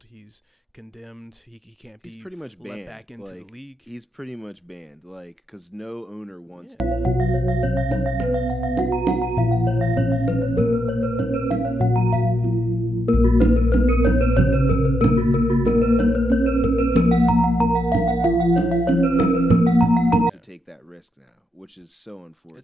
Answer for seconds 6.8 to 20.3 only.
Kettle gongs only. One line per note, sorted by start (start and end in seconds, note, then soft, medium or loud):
6.80 7.04 A#1 medium
6.80 7.59 B4 medium
7.06 8.75 B2 medium
7.63 7.71 B3 soft
8.20 9.93 B4 medium
8.78 8.86 B3 soft
9.37 11.15 A#2 medium
9.96 10.04 B3 soft
10.57 12.40 A#4 medium
11.19 11.27 B3 soft
11.80 13.68 A#2 medium
12.44 12.52 B3 soft
13.08 14.98 A#4 medium
13.13 16.94 A#1 medium
13.73 13.81 B3 soft
15.02 15.10 B3 soft
15.66 17.56 A#4 medium
16.31 16.39 B3 soft
16.95 18.84 F3 medium
17.60 17.68 B3 soft
18.24 20.08 F4 medium
18.88 18.96 B3 soft
19.51 20.30 F3 medium
20.12 20.20 B3 soft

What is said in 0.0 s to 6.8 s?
He's condemned. He, he can't be he's pretty much banned back into like, the league he's pretty much banned, like because no owner wants yeah.